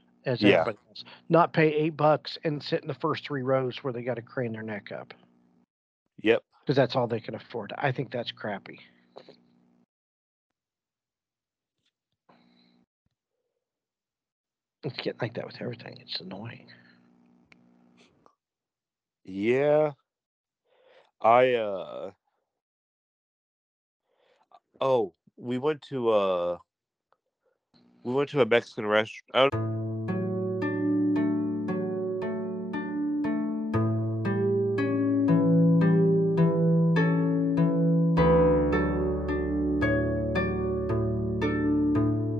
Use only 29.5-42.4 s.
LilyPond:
<<
  \new Staff \with { instrumentName = "Harp" } { \time 4/4 \key d \major \tempo 4 = 56 r1 | r2. a'4 | b'8 a'4 cis''8 d''4 a'4 | }
  \new Staff \with { instrumentName = "Harp" } { \clef bass \time 4/4 \key d \major a,8 fis8 d'8 a8 fis8 a8 d'8 a8 | a,8 g8 cis'8 e8 g8 e8 cis'8 e8 | d,8 fis8 d'8 a,8 fis8 a,8 d'8 a,8 | }
>>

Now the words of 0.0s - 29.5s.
as Yeah. everybody else. Not pay eight bucks and sit in the first three rows where they got to crane their neck up Yep. because that's all they can afford. I think that's crappy. It's getting like that with everything. It's annoying. Yeah. I uh Oh, we went to uh we went to a Mexican restaurant. I don't